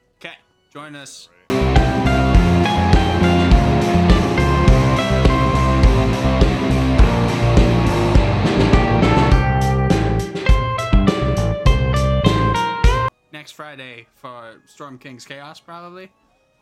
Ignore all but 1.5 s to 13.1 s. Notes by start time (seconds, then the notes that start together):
Already playing: C3 G3 C4 E4
1.61 C2
1.76 C3 G3 C4 E4 G5, kick, snare, open hi-hat
2.05 C2 C3 G3 C4 E4 F5, open hi-hat
2.34 F2 F3 G#3 C4 F4, kick, open hi-hat
2.64 F3 G#3 C4 F4 G#5, open hi-hat
2.77 F2
2.92 F3 G#3 C4 F4 G5, kick, snare, open hi-hat
3.21 F2 F3 G#3 C4 F4 F5, open hi-hat
3.38 snare
3.51 D2 F3 G#3 C4 F4, kick, open hi-hat
3.81 F3 G#3 C4 F4, open hi-hat
3.94 F2
4.10 F3 G#3 C4 F4 D5, kick, snare, open hi-hat
4.37 C#2 F3 G#3 C4 F4 C5, open hi-hat
4.67 C2 C3 G3 C4 E4, kick, open hi-hat
4.96 C3 G3 C4 E4 E5, open hi-hat
5.10 C2
5.25 C3 G3 C4 E4, kick, snare, open hi-hat
5.30 C5
5.53 C2 C3 G3 C4 E4, open hi-hat
5.83 A1 C3 G3 C4 E4, kick, open hi-hat
6.13 C3 G3 C4 E4, open hi-hat
6.24 C2
6.39 C3 G3 C4 E4, kick, snare, open hi-hat
6.69 C2 C3 G3 C4 E4, open hi-hat
6.98 A#1 A#2 D3 F3 A#3 D4, kick, open hi-hat
7.27 A#2 D3 F3 A#3 D4, open hi-hat
7.42 A#1
7.57 A#2 D3 F3 A#3 D4, kick, snare, open hi-hat
7.85 G#1 A#2 D3 F3 A#3 D4, open hi-hat
8.13 G1 G2 D3 G3 A#3 D4, kick, snare
8.43 G2 D3 G3 A#3 D4, snare
8.57 A1, snare
8.71 A#1 A#2 D3 F3 A#3 D4 G4, kick, snare
8.88 A1
9.02 A#1 A#2 D3 F3 A#3 D4 A4, snare
9.17 C2, snare
9.31 C2 G4, kick, closed hi-hat
9.61 closed hi-hat
9.90 A1, snare, closed hi-hat
10.19 closed hi-hat
10.34 snare
10.46 C5, kick, closed hi-hat
10.78 E5, closed hi-hat
10.93 G2, kick
11.07 D5, snare, closed hi-hat
11.21 C2
11.37 A1, closed hi-hat
11.65 C2 C5, kick, closed hi-hat
11.94 D5, closed hi-hat
12.23 A1 C5, snare, closed hi-hat
12.55 A#4, closed hi-hat
12.84 C5, kick, closed hi-hat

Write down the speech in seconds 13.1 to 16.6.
next Friday for Storm King's Chaos, probably.